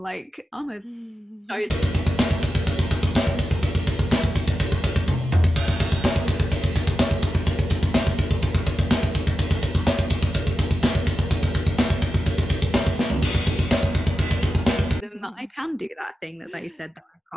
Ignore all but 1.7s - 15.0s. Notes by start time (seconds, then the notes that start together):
1.71 kick, ride
1.83 kick
1.95 kick, ride
2.07 kick
2.19 kick, snare, ride
2.31 kick
2.43 kick, ride
2.55 kick
2.67 kick, ride
2.79 kick
2.91 kick, ride
3.03 kick
3.15 kick, snare, ride
3.27 kick
3.39 kick, ride
3.51 kick
3.63 kick, ride
3.75 kick
3.87 kick, ride
3.99 kick
4.11 kick, snare, ride
4.24 kick
4.36 kick, ride
4.48 kick
4.60 kick, ride
4.72 kick
4.84 kick, ride
4.96 kick
5.08 kick, high tom
5.32 mid tom
5.44 kick
5.56 kick, crash
5.68 kick
5.80 kick, ride
5.92 kick
6.04 kick, snare, ride
6.16 kick
6.28 kick, ride
6.40 kick
6.52 kick, ride
6.64 kick
6.76 kick, ride
6.87 kick
6.99 kick, snare, ride
7.11 kick
7.22 kick, ride
7.35 kick
7.46 kick, ride
7.59 kick
7.70 kick, ride
7.83 kick
7.94 kick, snare, ride
8.07 kick
8.18 kick, ride
8.31 kick
8.42 kick, ride
8.55 kick
8.66 kick, ride
8.79 kick
8.91 kick, snare, ride
9.03 kick
9.15 kick, ride
9.27 kick
9.39 kick, ride
9.51 kick
9.63 kick, ride
9.75 kick
9.87 kick, snare, ride
9.99 kick
10.10 kick, ride
10.23 kick
10.34 kick, ride
10.47 kick
10.59 kick, ride
10.71 kick
10.83 kick, snare, ride
10.95 kick
11.07 kick, ride
11.19 kick
11.31 kick, ride
11.43 kick
11.55 kick, ride
11.67 kick
11.78 kick, snare, ride
11.90 kick
12.01 kick, ride
12.14 kick
12.26 kick, ride
12.38 kick
12.50 kick, ride
12.62 kick
12.74 kick, snare, ride
12.87 kick
12.99 snare
13.10 floor tom
13.22 kick, crash, china
13.35 kick
13.47 kick
13.59 kick
13.71 kick, snare, china
13.83 kick
13.95 kick
14.07 kick
14.19 kick, china
14.31 kick
14.43 kick
14.55 kick
14.66 kick, snare, china
14.79 kick
14.91 kick